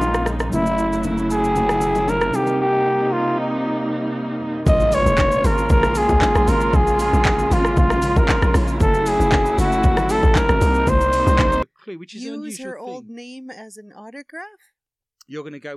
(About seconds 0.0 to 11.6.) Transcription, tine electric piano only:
0, 0, Header, 1, 2, 480
1, 0, Start_track
1, 0, Tempo, 517241
1, 490, Time_signature, 4, 2, 24, 8
1, 10790, End_track
2, 0, Start_track
2, 0, Title_t, "Tine electric piano"
2, 0, Program_c, 0, 4
2, 0, Control_c, 0, 64, 127
2, 0, Note_on_c, 0, 46, 64
2, 0, Note_on_c, 0, 58, 55
2, 0, Note_on_c, 0, 60, 44
2, 0, Note_on_c, 0, 61, 55
2, 0, Note_on_c, 0, 70, 70
2, 438, Note_off_c, 0, 46, 0
2, 449, Note_off_c, 0, 58, 0
2, 461, Note_on_c, 0, 54, 64
2, 470, Note_off_c, 0, 70, 0
2, 471, Note_off_c, 0, 61, 0
2, 483, Note_on_c, 0, 61, 57
2, 502, Control_c, 0, 64, 0
2, 503, Note_on_c, 0, 64, 59
2, 510, Note_off_c, 0, 60, 0
2, 523, Note_on_c, 0, 57, 70
2, 639, Control_c, 0, 64, 127
2, 2122, Note_off_c, 0, 54, 0
2, 2132, Note_off_c, 0, 61, 0
2, 2139, Note_on_c, 0, 48, 63
2, 2143, Note_off_c, 0, 64, 0
2, 2153, Note_off_c, 0, 57, 0
2, 2160, Note_on_c, 0, 60, 55
2, 2180, Note_on_c, 0, 63, 55
2, 2183, Control_c, 0, 64, 0
2, 2202, Note_on_c, 0, 69, 56
2, 2246, Note_off_c, 0, 69, 0
2, 2260, Note_on_c, 0, 70, 69
2, 2358, Control_c, 0, 64, 127
2, 4037, Note_off_c, 0, 48, 0
2, 4048, Note_off_c, 0, 60, 0
2, 4058, Note_off_c, 0, 63, 0
2, 4098, Note_off_c, 0, 70, 0
2, 4341, Control_c, 0, 64, 0
2, 10790, End_track
0, 0, End_of_file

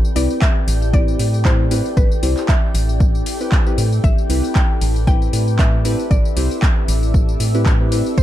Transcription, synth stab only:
0, 0, Header, 1, 2, 480
1, 0, Start_track
1, 0, Key_signature, 0, "minor"
1, 0, Tempo, 517241
1, 1827, Time_signature, 4, 2, 24, 8
1, 7637, End_track
2, 0, Start_track
2, 0, Title_t, "Synth stab"
2, 0, Program_c, 0, 62
2, 143, Note_on_c, 0, 60, 85
2, 146, Note_on_c, 0, 64, 82
2, 149, Note_on_c, 0, 67, 81
2, 152, Note_on_c, 0, 71, 98
2, 840, Note_off_c, 0, 60, 0
2, 841, Note_off_c, 0, 64, 0
2, 843, Note_off_c, 0, 67, 0
2, 845, Note_off_c, 0, 71, 0
2, 865, Note_on_c, 0, 60, 87
2, 867, Note_on_c, 0, 64, 80
2, 869, Note_on_c, 0, 67, 86
2, 870, Note_on_c, 0, 71, 97
2, 1321, Note_off_c, 0, 60, 0
2, 1322, Note_off_c, 0, 64, 0
2, 1323, Note_off_c, 0, 67, 0
2, 1323, Note_off_c, 0, 71, 0
2, 1345, Note_on_c, 0, 60, 80
2, 1346, Note_on_c, 0, 64, 75
2, 1348, Note_on_c, 0, 67, 74
2, 1349, Note_on_c, 0, 71, 91
2, 1518, Note_off_c, 0, 60, 0
2, 1519, Note_off_c, 0, 64, 0
2, 1520, Note_off_c, 0, 67, 0
2, 1521, Note_off_c, 0, 71, 0
2, 1585, Note_on_c, 0, 60, 103
2, 1586, Note_on_c, 0, 64, 92
2, 1588, Note_on_c, 0, 67, 96
2, 1589, Note_on_c, 0, 71, 112
2, 1758, Note_off_c, 0, 60, 0
2, 1759, Note_off_c, 0, 64, 0
2, 1760, Note_off_c, 0, 67, 0
2, 1761, Note_off_c, 0, 71, 0
2, 2065, Note_on_c, 0, 60, 75
2, 2066, Note_on_c, 0, 64, 70
2, 2068, Note_on_c, 0, 67, 68
2, 2069, Note_on_c, 0, 72, 87
2, 2330, Note_off_c, 0, 60, 0
2, 2330, Note_off_c, 0, 64, 0
2, 2331, Note_off_c, 0, 67, 0
2, 2332, Note_off_c, 0, 72, 0
2, 3160, Note_on_c, 0, 60, 78
2, 3161, Note_on_c, 0, 64, 74
2, 3163, Note_on_c, 0, 67, 73
2, 3164, Note_on_c, 0, 71, 84
2, 3369, Note_off_c, 0, 60, 0
2, 3369, Note_off_c, 0, 64, 0
2, 3370, Note_off_c, 0, 67, 0
2, 3371, Note_off_c, 0, 71, 0
2, 3400, Note_on_c, 0, 60, 78
2, 3402, Note_on_c, 0, 64, 73
2, 3403, Note_on_c, 0, 67, 69
2, 3405, Note_on_c, 0, 71, 89
2, 3555, Note_off_c, 0, 60, 0
2, 3556, Note_off_c, 0, 64, 0
2, 3556, Note_off_c, 0, 67, 0
2, 3557, Note_off_c, 0, 71, 0
2, 3983, Note_on_c, 0, 60, 84
2, 3986, Note_on_c, 0, 64, 76
2, 3989, Note_on_c, 0, 67, 79
2, 3992, Note_on_c, 0, 71, 96
2, 4680, Note_off_c, 0, 60, 0
2, 4682, Note_off_c, 0, 64, 0
2, 4683, Note_off_c, 0, 67, 0
2, 4684, Note_off_c, 0, 71, 0
2, 4706, Note_on_c, 0, 60, 88
2, 4707, Note_on_c, 0, 64, 79
2, 4709, Note_on_c, 0, 67, 80
2, 4710, Note_on_c, 0, 71, 96
2, 5161, Note_off_c, 0, 60, 0
2, 5162, Note_off_c, 0, 64, 0
2, 5163, Note_off_c, 0, 67, 0
2, 5164, Note_off_c, 0, 71, 0
2, 5186, Note_on_c, 0, 60, 80
2, 5187, Note_on_c, 0, 64, 75
2, 5189, Note_on_c, 0, 67, 74
2, 5190, Note_on_c, 0, 71, 93
2, 5359, Note_off_c, 0, 60, 0
2, 5360, Note_off_c, 0, 64, 0
2, 5361, Note_off_c, 0, 67, 0
2, 5361, Note_off_c, 0, 71, 0
2, 5426, Note_on_c, 0, 60, 97
2, 5427, Note_on_c, 0, 64, 96
2, 5429, Note_on_c, 0, 67, 89
2, 5430, Note_on_c, 0, 71, 111
2, 5599, Note_off_c, 0, 60, 0
2, 5600, Note_off_c, 0, 64, 0
2, 5601, Note_off_c, 0, 67, 0
2, 5601, Note_off_c, 0, 71, 0
2, 5906, Note_on_c, 0, 60, 75
2, 5907, Note_on_c, 0, 64, 71
2, 5909, Note_on_c, 0, 67, 69
2, 5910, Note_on_c, 0, 72, 85
2, 6170, Note_off_c, 0, 60, 0
2, 6171, Note_off_c, 0, 64, 0
2, 6172, Note_off_c, 0, 67, 0
2, 6173, Note_off_c, 0, 72, 0
2, 7000, Note_on_c, 0, 60, 95
2, 7002, Note_on_c, 0, 64, 92
2, 7003, Note_on_c, 0, 67, 89
2, 7005, Note_on_c, 0, 71, 109
2, 7209, Note_off_c, 0, 60, 0
2, 7210, Note_off_c, 0, 64, 0
2, 7210, Note_off_c, 0, 67, 0
2, 7211, Note_off_c, 0, 71, 0
2, 7240, Note_on_c, 0, 60, 83
2, 7242, Note_on_c, 0, 64, 73
2, 7243, Note_on_c, 0, 67, 76
2, 7245, Note_on_c, 0, 71, 90
2, 7331, Note_off_c, 0, 60, 0
2, 7331, Note_off_c, 0, 64, 0
2, 7332, Note_off_c, 0, 67, 0
2, 7333, Note_off_c, 0, 71, 0
2, 7346, Note_on_c, 0, 60, 85
2, 7347, Note_on_c, 0, 64, 81
2, 7349, Note_on_c, 0, 67, 80
2, 7351, Note_on_c, 0, 71, 98
2, 7519, Note_off_c, 0, 60, 0
2, 7520, Note_off_c, 0, 64, 0
2, 7521, Note_off_c, 0, 67, 0
2, 7522, Note_off_c, 0, 71, 0
2, 7637, End_track
0, 0, End_of_file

